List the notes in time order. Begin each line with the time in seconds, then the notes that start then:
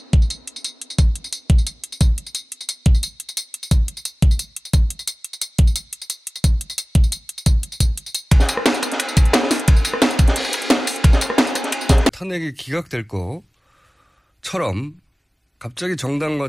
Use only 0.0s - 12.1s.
0.13 kick, closed hi-hat
0.22 tambourine
0.30 closed hi-hat, tambourine
0.47 closed hi-hat
0.56 tambourine
0.64 closed hi-hat, tambourine
0.81 closed hi-hat
0.90 tambourine
0.98 kick, closed hi-hat, tambourine
1.16 closed hi-hat
1.24 tambourine
1.33 closed hi-hat, tambourine
1.50 kick, closed hi-hat
1.58 tambourine
1.67 closed hi-hat, tambourine
1.84 closed hi-hat
1.92 tambourine
2.01 kick, closed hi-hat, tambourine
2.18 closed hi-hat
2.26 tambourine
2.35 closed hi-hat, tambourine
2.52 closed hi-hat
2.61 tambourine
2.69 closed hi-hat, tambourine
2.86 kick, closed hi-hat
2.95 tambourine
3.03 closed hi-hat, tambourine
3.20 closed hi-hat
3.29 tambourine
3.37 closed hi-hat, tambourine
3.54 closed hi-hat
3.63 tambourine
3.71 kick, closed hi-hat, tambourine
3.88 closed hi-hat
3.97 tambourine
4.05 closed hi-hat, tambourine
4.22 kick, closed hi-hat
4.31 tambourine
4.39 closed hi-hat, tambourine
4.56 closed hi-hat
4.65 tambourine
4.73 kick, closed hi-hat, tambourine
4.90 closed hi-hat
4.99 tambourine
5.07 closed hi-hat, tambourine
5.24 closed hi-hat
5.33 tambourine
5.41 closed hi-hat, tambourine
5.58 kick, closed hi-hat
5.67 tambourine
5.76 closed hi-hat, tambourine
5.93 closed hi-hat
6.02 tambourine
6.10 closed hi-hat, tambourine
6.27 closed hi-hat
6.36 tambourine
6.44 kick, closed hi-hat, tambourine
6.61 closed hi-hat
6.70 tambourine
6.78 closed hi-hat, tambourine
6.95 kick, closed hi-hat
7.04 tambourine
7.12 closed hi-hat, tambourine
7.29 closed hi-hat
7.38 tambourine
7.46 kick, closed hi-hat, tambourine
7.63 closed hi-hat
7.72 tambourine
7.80 kick, closed hi-hat, tambourine
7.97 closed hi-hat
8.06 tambourine
8.15 closed hi-hat, tambourine
8.31 kick, closed hi-hat, ride
8.40 snare, tambourine
8.49 closed hi-hat, ride, tambourine
8.57 cross-stick
8.66 snare, closed hi-hat, ride
8.74 snare, closed hi-hat, tambourine
8.82 cross-stick, closed hi-hat, ride, tambourine
8.92 snare, closed hi-hat
8.99 closed hi-hat, ride
9.08 tambourine
9.17 kick, closed hi-hat, ride, tambourine
9.25 closed hi-hat
9.33 snare, closed hi-hat, ride
9.43 snare
9.50 snare, open hi-hat, ride, tambourine
9.60 closed hi-hat
9.68 kick, closed hi-hat, ride
9.77 tambourine
9.85 closed hi-hat, ride, tambourine
9.94 cross-stick
10.02 snare, closed hi-hat, ride
10.11 closed hi-hat, tambourine
10.19 kick, closed hi-hat, ride, tambourine
10.28 snare, closed hi-hat
10.36 closed hi-hat, open hi-hat
10.45 ride, tambourine
10.53 closed hi-hat, ride, tambourine
10.62 closed hi-hat
10.70 snare, closed hi-hat, ride
10.87 open hi-hat, ride, tambourine
10.96 closed hi-hat
11.04 kick, closed hi-hat, ride
11.13 snare, tambourine
11.21 closed hi-hat, ride, tambourine
11.30 cross-stick
11.38 snare, closed hi-hat, ride
11.47 snare, closed hi-hat, tambourine
11.55 cross-stick, closed hi-hat, ride, tambourine
11.64 snare, closed hi-hat
11.72 closed hi-hat, ride
11.81 tambourine
11.89 kick, snare, closed hi-hat, ride, tambourine
11.98 snare, closed hi-hat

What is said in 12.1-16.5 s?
탄핵이 기각될 것처럼 갑자기 정당과